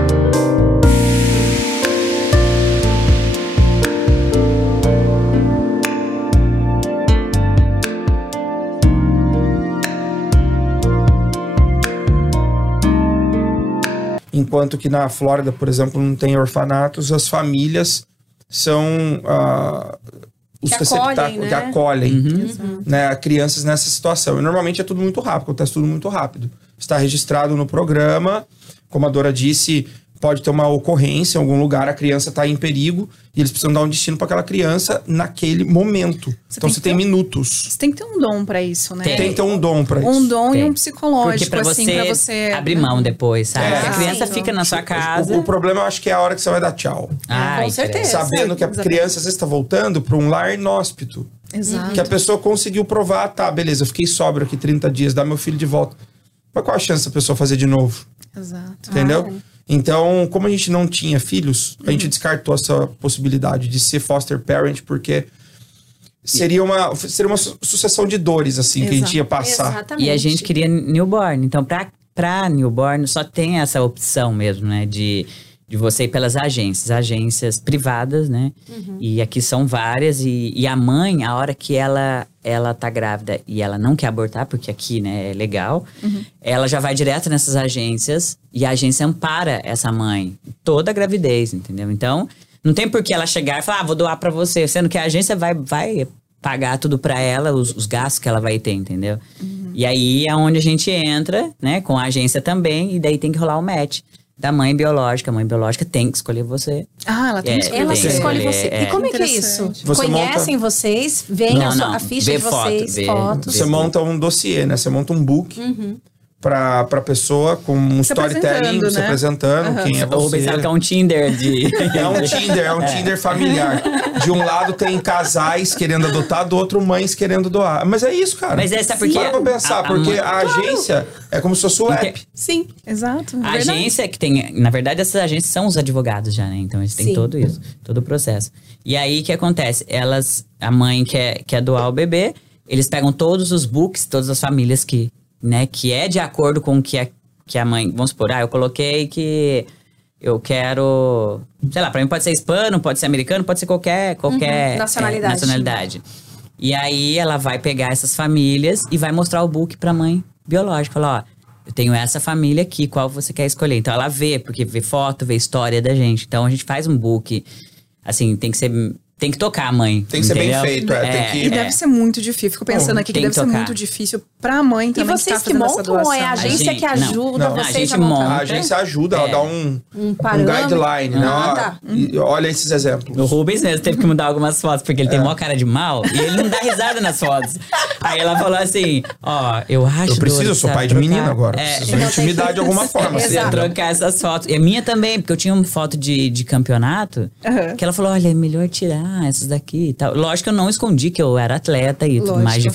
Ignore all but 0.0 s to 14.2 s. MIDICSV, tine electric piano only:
0, 0, Header, 1, 2, 480
1, 0, Start_track
1, 0, Tempo, 1000000
1, 398, Time_signature, 4, 2, 24, 8
1, 6807, End_track
2, 0, Start_track
2, 0, Title_t, "Tine electric piano"
2, 0, Program_c, 0, 4
2, 0, Control_c, 0, 64, 127
2, 0, Note_on_c, 0, 48, 55
2, 0, Note_on_c, 0, 60, 54
2, 0, Note_on_c, 0, 63, 53
2, 0, Note_on_c, 0, 67, 78
2, 0, Note_on_c, 0, 70, 52
2, 0, Note_on_c, 0, 74, 65
2, 113, Note_off_c, 0, 67, 0
2, 121, Note_on_c, 0, 71, 76
2, 156, Note_off_c, 0, 71, 0
2, 158, Note_on_c, 0, 72, 98
2, 161, Note_off_c, 0, 63, 0
2, 166, Note_on_c, 0, 63, 80
2, 386, Note_off_c, 0, 63, 0
2, 392, Note_off_c, 0, 70, 0
2, 396, Note_off_c, 0, 48, 0
2, 397, Note_off_c, 0, 60, 0
2, 397, Note_on_c, 0, 70, 97
2, 400, Note_on_c, 0, 58, 53
2, 402, Note_off_c, 0, 74, 0
2, 402, Note_on_c, 0, 60, 52
2, 404, Control_c, 0, 64, 0
2, 406, Note_off_c, 0, 72, 0
2, 406, Note_on_c, 0, 62, 70
2, 501, Control_c, 0, 64, 127
2, 863, Note_off_c, 0, 62, 0
2, 875, Note_on_c, 0, 72, 87
2, 885, Note_on_c, 0, 65, 70
2, 892, Note_off_c, 0, 70, 0
2, 984, Note_off_c, 0, 72, 0
2, 992, Note_off_c, 0, 65, 0
2, 1117, Note_on_c, 0, 74, 95
2, 1126, Note_on_c, 0, 65, 72
2, 1819, Note_off_c, 0, 74, 0
2, 1823, Note_off_c, 0, 65, 0
2, 1834, Note_on_c, 0, 70, 77
2, 1844, Note_on_c, 0, 62, 63
2, 1943, Note_off_c, 0, 70, 0
2, 1951, Note_off_c, 0, 62, 0
2, 2075, Note_on_c, 0, 69, 77
2, 2080, Note_off_c, 0, 60, 0
2, 2085, Note_on_c, 0, 60, 60
2, 2300, Note_off_c, 0, 58, 0
2, 2555, Note_off_c, 0, 60, 0
2, 2559, Note_on_c, 0, 57, 52
2, 2560, Note_on_c, 0, 60, 49
2, 2564, Note_on_c, 0, 62, 62
2, 2878, Note_off_c, 0, 57, 0
2, 2879, Note_off_c, 0, 60, 0
2, 2880, Note_off_c, 0, 62, 0
2, 3977, Note_off_c, 0, 69, 0
2, 4238, Note_on_c, 0, 53, 56
2, 4239, Note_on_c, 0, 58, 51
2, 4241, Note_on_c, 0, 62, 52
2, 4244, Control_c, 0, 64, 0
2, 4244, Note_on_c, 0, 63, 62
2, 4323, Control_c, 0, 64, 127
2, 4557, Note_off_c, 0, 53, 0
2, 4558, Note_off_c, 0, 58, 0
2, 4559, Note_off_c, 0, 62, 0
2, 4560, Note_off_c, 0, 63, 0
2, 6157, Note_on_c, 0, 55, 54
2, 6159, Note_on_c, 0, 57, 51
2, 6162, Note_on_c, 0, 63, 63
2, 6165, Control_c, 0, 64, 0
2, 6236, Control_c, 0, 64, 127
2, 6477, Note_off_c, 0, 55, 0
2, 6478, Note_off_c, 0, 57, 0
2, 6479, Note_off_c, 0, 63, 0
2, 6807, End_track
0, 0, End_of_file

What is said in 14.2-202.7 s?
Enquanto que na Flórida, por exemplo, não tem orfanatos, as famílias são ah, os Que acolhem, né? que acolhem Uhum. né, crianças nessa situação. E normalmente é tudo muito rápido, acontece tudo muito rápido. Está registrado no programa, como a Dora disse, pode ter uma ocorrência em algum lugar, a criança está em perigo e eles precisam dar um destino para aquela criança naquele momento. Você então tem você tem ter- minutos. Você tem que ter um dom pra isso, né? Tem. Tem que ter um dom para isso. Um dom e Tem. um Porque psicológico, pra assim, você, pra você. abrir mão depois, sabe? É. A criança Sim. fica na sua casa. O, o problema eu acho que é a hora que você vai dar tchau. Ai, Com certeza. Sabendo que a criança às vezes está voltando para um lar inóspito. Exato. Que a pessoa conseguiu provar, tá, beleza, eu fiquei sóbrio aqui 30 dias, dá meu filho de volta. Mas qual a chance da pessoa fazer de novo? Exato. Entendeu? Ah. Então, como a gente não tinha filhos, a Uhum. gente descartou essa possibilidade de ser foster parent, porque seria uma, seria uma su- sucessão de dores, assim, que a gente Exato. ia passar. Exatamente. E a gente queria newborn. Então, pra, pra newborn, só tem essa opção mesmo, né? De, de você ir pelas agências. Agências privadas, né? E aqui são várias. E, e a mãe, a hora que ela, ela tá grávida e ela não quer abortar, porque aqui, né, é legal, ela já vai direto nessas agências e a agência ampara essa mãe. Toda a gravidez, entendeu? Então, não tem por que ela chegar e falar, ah, vou doar pra você. Sendo que a agência vai... vai pagar tudo pra ela, os, os gastos que ela vai ter, entendeu? E aí é onde a gente entra, né, com a agência também, e daí tem que rolar o match da mãe biológica. A mãe biológica tem que escolher você. Ah, ela tem É, que escolher Ela que escolhe você. é. E como é que é isso? Você Conhecem vocês, veem a, sua- a ficha Vê de foto, vocês, vê- fotos. Você monta um dossiê, né? Você monta um book Uhum. Pra, pra pessoa com um Se storytelling, apresentando, se né? apresentando, quem é Ou você. pensar que é um Tinder de. É um Tinder, é um Tinder familiar. De um lado tem casais querendo adotar, do outro mães querendo doar. Mas é isso, cara. Mas é, sabe por quê? Para pra pensar, A- a porque mãe- a agência é como se fosse o app. Sim. Exato. A verdade. agência que tem. Na verdade, essas agências são os advogados já, né? Então eles têm Sim. todo isso, todo o processo. E aí o que acontece? Elas, a mãe quer, quer doar o bebê, eles pegam todos os books, todas as famílias que, né, que é de acordo com o que a, que a mãe. Vamos supor, ah, eu coloquei que eu quero. Sei lá, pra mim pode ser hispano, pode ser americano, pode ser qualquer, qualquer Uhum, nacionalidade. é, nacionalidade. E aí ela vai pegar essas famílias e vai mostrar o book pra mãe biológica. Falar, ó, eu tenho essa família aqui, qual você quer escolher? Então ela vê, porque vê foto, vê história da gente. Então a gente faz um book. Assim, tem que ser. Tem que tocar a mãe. Tem que ser bem entendeu? feito, é, tem que- E deve ser muito difícil. Fico pensando Bom, aqui que tem deve que ser tocar. muito difícil pra mãe E também vocês tá que essa montam ou é a agência gente- que ajuda não, a vocês gente a montar? monta. A agência ajuda, ela É. dá um, Um um guideline, né? Ah, tá. e olha esses exemplos. O Rubens mesmo teve que mudar algumas fotos, porque ele tem É. maior cara de mal e ele não dá risada nas fotos. Aí ela falou assim: Ó, eu acho. Eu preciso, eu sou pai de trocar- menino agora. É, Preciso de intimidade de alguma forma. Você ia Exato. trocar essas fotos. E a minha também, porque eu tinha uma foto de, de campeonato. Que ela falou: olha, é melhor tirar essas daqui e tal. Lógico que eu não escondi que eu era atleta e tudo mais de claro.